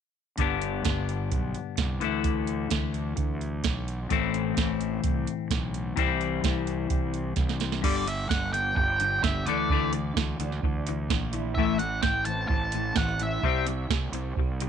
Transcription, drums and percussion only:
0.38 kick, closed hi-hat
0.62 closed hi-hat
0.85 kick, snare, closed hi-hat
1.09 closed hi-hat
1.31 kick, closed hi-hat
1.54 closed hi-hat
1.77 kick, snare, closed hi-hat
2.01 closed hi-hat
2.24 kick, closed hi-hat
2.47 closed hi-hat
2.70 kick, snare, closed hi-hat
2.94 closed hi-hat
3.17 kick, closed hi-hat
3.41 closed hi-hat
3.64 kick, snare, closed hi-hat
3.88 closed hi-hat
4.10 kick, closed hi-hat
4.34 closed hi-hat
4.57 kick, snare, closed hi-hat
4.81 closed hi-hat
5.04 kick, closed hi-hat
5.27 closed hi-hat
5.50 kick, snare, closed hi-hat
5.74 closed hi-hat
5.97 kick, closed hi-hat
6.21 closed hi-hat
6.43 kick, snare, closed hi-hat
6.67 closed hi-hat
6.90 kick, closed hi-hat
7.14 closed hi-hat
7.36 kick, snare, closed hi-hat
7.49 snare
7.60 snare, closed hi-hat
7.72 snare
7.83 kick, crash
8.07 closed hi-hat
8.30 kick, snare
8.54 closed hi-hat
8.77 kick
9.00 closed hi-hat
9.23 kick, snare
9.47 closed hi-hat
9.70 kick
9.93 closed hi-hat
10.16 kick, snare
10.40 closed hi-hat
10.52 snare
10.63 kick
10.87 closed hi-hat
11.10 kick, snare
11.33 closed hi-hat
11.56 kick
11.79 closed hi-hat
12.03 kick, snare
12.25 closed hi-hat
12.49 kick
12.72 closed hi-hat
12.96 kick, snare
13.08 snare
13.20 closed hi-hat
13.43 kick
13.67 closed hi-hat
13.90 kick, snare
14.13 closed hi-hat
14.37 kick
14.60 closed hi-hat

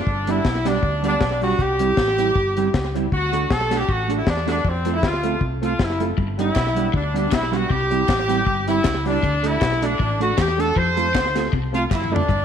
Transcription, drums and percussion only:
0.07 kick
0.27 closed hi-hat
0.45 kick, snare
0.65 snare, closed hi-hat
0.83 kick
1.04 closed hi-hat
1.21 kick, snare
1.42 open hi-hat
1.59 kick, hi-hat pedal
1.79 closed hi-hat
1.97 kick, snare
2.18 closed hi-hat
2.36 kick
2.57 closed hi-hat
2.74 kick, snare
2.96 closed hi-hat
3.12 kick
3.33 closed hi-hat
3.50 kick, snare
3.71 snare, closed hi-hat
3.89 kick
4.10 closed hi-hat
4.27 kick, snare
4.47 snare, closed hi-hat
4.65 kick
4.85 closed hi-hat
5.03 kick, snare
5.23 closed hi-hat
5.41 kick
5.63 closed hi-hat
5.79 kick, snare
6.00 closed hi-hat
6.18 kick
6.39 closed hi-hat
6.56 kick, snare, clap
6.76 closed hi-hat
6.94 kick
7.16 closed hi-hat
7.32 kick, snare, clap
7.53 closed hi-hat
7.70 kick
7.91 closed hi-hat
8.09 kick, snare, clap
8.29 closed hi-hat
8.47 kick
8.68 closed hi-hat
8.84 kick, snare, clap
9.06 open hi-hat
9.23 kick, hi-hat pedal
9.44 closed hi-hat
9.62 kick, snare, clap
9.82 closed hi-hat
10.00 kick
10.21 closed hi-hat
10.38 kick, snare, clap
10.60 closed hi-hat
10.76 kick
10.97 closed hi-hat
11.15 kick, snare, clap
11.35 snare, closed hi-hat
11.53 kick
11.74 closed hi-hat
11.91 kick, snare, clap
12.04 mid tom
12.16 floor tom
12.29 kick, hi-hat pedal

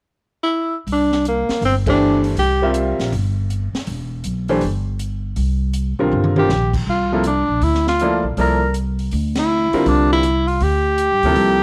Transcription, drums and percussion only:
0.87 open hi-hat
1.12 snare
1.25 closed hi-hat
1.49 snare, open hi-hat
1.62 open hi-hat
1.86 kick, ride
2.24 open hi-hat
2.37 open hi-hat
2.74 closed hi-hat
2.99 snare, open hi-hat
3.13 open hi-hat
3.50 closed hi-hat
3.75 snare, open hi-hat
3.87 open hi-hat
4.24 closed hi-hat
4.48 open hi-hat
4.61 open hi-hat
4.99 closed hi-hat
5.36 open hi-hat
5.73 closed hi-hat
6.12 mid tom
6.24 high tom
6.36 high tom
6.49 snare
6.74 kick, crash
7.24 closed hi-hat
7.62 open hi-hat
7.74 snare
7.87 snare
7.99 closed hi-hat
8.37 open hi-hat
8.74 closed hi-hat
8.99 open hi-hat
9.11 open hi-hat
9.36 snare, ride
9.73 open hi-hat
9.86 open hi-hat
10.23 closed hi-hat
10.48 open hi-hat
10.61 open hi-hat
10.98 closed hi-hat
11.23 open hi-hat
11.36 open hi-hat

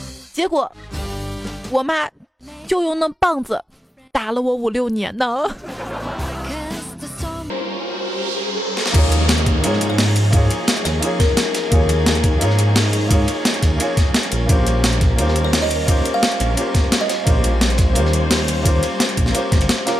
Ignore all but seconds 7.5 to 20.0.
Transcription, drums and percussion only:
8.77 snare
8.86 snare
8.94 kick, closed hi-hat, crash, ride
9.12 closed hi-hat, ride
9.29 snare, closed hi-hat, ride
9.38 closed hi-hat
9.46 kick, closed hi-hat, ride
9.64 closed hi-hat, ride
9.73 snare
9.81 closed hi-hat, ride
9.98 snare, closed hi-hat, open hi-hat
10.08 ride
10.16 closed hi-hat, ride
10.32 kick, closed hi-hat, ride
10.50 closed hi-hat, ride
10.68 snare, closed hi-hat, ride
10.77 closed hi-hat
10.85 snare, closed hi-hat, ride
11.02 closed hi-hat, ride
11.20 kick, snare, closed hi-hat, ride
11.37 snare, closed hi-hat, ride
11.54 snare, closed hi-hat, ride
11.72 kick, closed hi-hat, ride
11.89 closed hi-hat, ride
12.06 snare, closed hi-hat, ride
12.15 closed hi-hat
12.23 kick, closed hi-hat, ride
12.41 closed hi-hat, ride
12.50 snare
12.59 closed hi-hat, ride
12.76 snare, closed hi-hat, open hi-hat
12.85 ride
12.93 closed hi-hat, ride
13.11 kick, closed hi-hat, ride
13.28 closed hi-hat, ride
13.45 snare, closed hi-hat, ride
13.54 closed hi-hat
13.63 kick, snare, closed hi-hat, ride
13.80 closed hi-hat, ride
13.97 kick, snare, closed hi-hat, ride
14.14 snare, closed hi-hat, ride
14.23 closed hi-hat
14.31 closed hi-hat, ride
14.49 kick, closed hi-hat, ride
14.67 closed hi-hat, ride
14.84 snare, closed hi-hat, ride
14.93 closed hi-hat
15.01 kick, snare, closed hi-hat, ride
15.18 closed hi-hat, ride
15.28 snare
15.36 closed hi-hat, ride
15.53 snare, closed hi-hat, open hi-hat
15.63 ride
15.71 closed hi-hat, ride
15.88 kick, closed hi-hat, ride
16.05 closed hi-hat, ride
16.23 snare, closed hi-hat, ride
16.32 closed hi-hat
16.40 closed hi-hat, ride
16.57 closed hi-hat, ride
16.74 kick, snare, closed hi-hat, ride
16.92 snare, closed hi-hat, ride
17.09 snare, closed hi-hat, ride
17.27 kick, closed hi-hat, ride
17.44 closed hi-hat, ride
17.61 snare, closed hi-hat, ride
17.70 closed hi-hat
17.78 kick, snare, closed hi-hat, ride
17.95 closed hi-hat, ride
18.05 snare
18.13 closed hi-hat, ride
18.31 snare, closed hi-hat, open hi-hat
18.39 ride
18.48 closed hi-hat, ride
18.65 kick, closed hi-hat, ride
18.83 closed hi-hat, ride
19.00 snare, closed hi-hat, ride
19.09 closed hi-hat
19.17 kick, closed hi-hat, ride
19.26 snare
19.34 closed hi-hat, ride
19.52 kick, snare, closed hi-hat, ride
19.61 closed hi-hat, ride
19.69 snare, closed hi-hat
19.78 ride
19.87 snare, closed hi-hat, ride

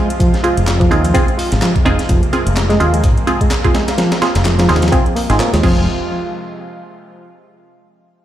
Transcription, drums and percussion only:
0.10 closed hi-hat
0.20 kick, closed hi-hat
0.34 snare, closed hi-hat
0.44 closed hi-hat
0.57 closed hi-hat
0.67 snare, clap, closed hi-hat
0.81 kick, closed hi-hat
0.91 closed hi-hat
1.04 closed hi-hat
1.15 kick, closed hi-hat
1.28 closed hi-hat
1.39 open hi-hat
1.52 snare, closed hi-hat
1.62 snare, clap, closed hi-hat
1.76 kick, closed hi-hat
1.86 closed hi-hat
1.99 snare, closed hi-hat
2.09 kick, closed hi-hat
2.23 closed hi-hat
2.33 closed hi-hat
2.47 closed hi-hat
2.57 snare, clap, closed hi-hat
2.70 snare, closed hi-hat
2.80 closed hi-hat
2.94 closed hi-hat
3.04 kick, closed hi-hat
3.18 closed hi-hat
3.27 closed hi-hat
3.41 kick, closed hi-hat
3.51 snare, clap, closed hi-hat
3.65 kick, closed hi-hat
3.75 snare, closed hi-hat
3.88 snare, closed hi-hat
3.98 snare, closed hi-hat
4.12 snare, closed hi-hat
4.22 snare, closed hi-hat
4.35 snare, closed hi-hat
4.45 snare, clap, closed hi-hat
4.59 snare, closed hi-hat
4.69 snare, closed hi-hat
4.76 snare, closed hi-hat
4.82 snare, closed hi-hat
4.88 snare, closed hi-hat
4.92 kick, closed hi-hat
5.06 closed hi-hat
5.16 open hi-hat
5.30 snare, closed hi-hat
5.40 snare, clap, closed hi-hat
5.54 snare, closed hi-hat
5.63 kick, crash

